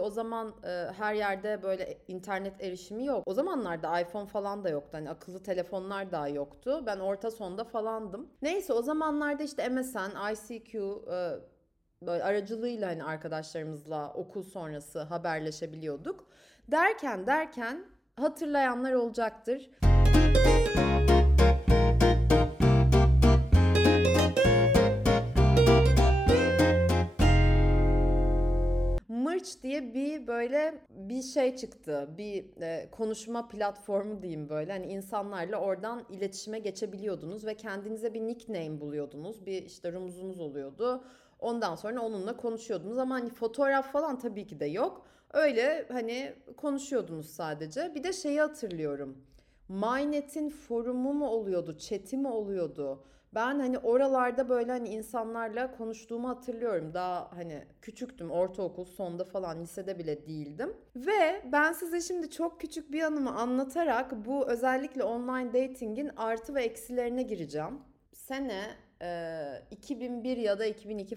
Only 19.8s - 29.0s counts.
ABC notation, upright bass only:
X:1
M:3/4
L:1/8
Q:"Swing" 1/4=196
K:Fm
V:1 name="Upright bass" clef=bass
F,,,6 | D,,6 | B,,,6 | C,,6 |
F,,6 | B,,,2 A,,,2 B,,,2 | C,,6 | F,,6 |
F,,,6- | F,,,6 |]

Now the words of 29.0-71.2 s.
Merch diye bir böyle bir şey çıktı. Bir e, konuşma platformu diyeyim böyle. Hani insanlarla oradan iletişime geçebiliyordunuz ve kendinize bir nickname buluyordunuz. Bir işte rumuzunuz oluyordu. Ondan sonra onunla konuşuyordunuz ama hani fotoğraf falan tabii ki de yok. Öyle hani konuşuyordunuz sadece. Bir de şeyi hatırlıyorum. MyNet'in forumu mu oluyordu, chat'i mi oluyordu? Ben hani oralarda böyle hani insanlarla konuştuğumu hatırlıyorum. Daha hani küçüktüm, ortaokul sonda falan lisede bile değildim. Ve ben size şimdi çok küçük bir anımı anlatarak bu özellikle online dating'in artı ve eksilerine gireceğim. Sene e, 2001 ya da 2002